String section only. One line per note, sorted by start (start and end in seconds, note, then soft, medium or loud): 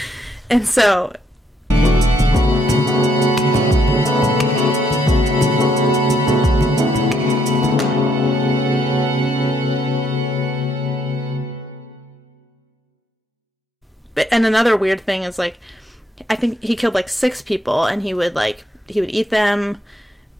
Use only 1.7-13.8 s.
1.70 2.31 A4 medium
1.70 2.30 E5 medium
1.70 7.76 F#5 medium
1.70 2.31 D6 medium
2.35 7.76 A4 medium
2.35 7.76 C#5 medium
2.35 7.76 B5 medium
7.80 11.29 C#4 medium
7.80 11.29 A4 medium
7.80 11.29 B4 medium
7.80 11.29 F#5 medium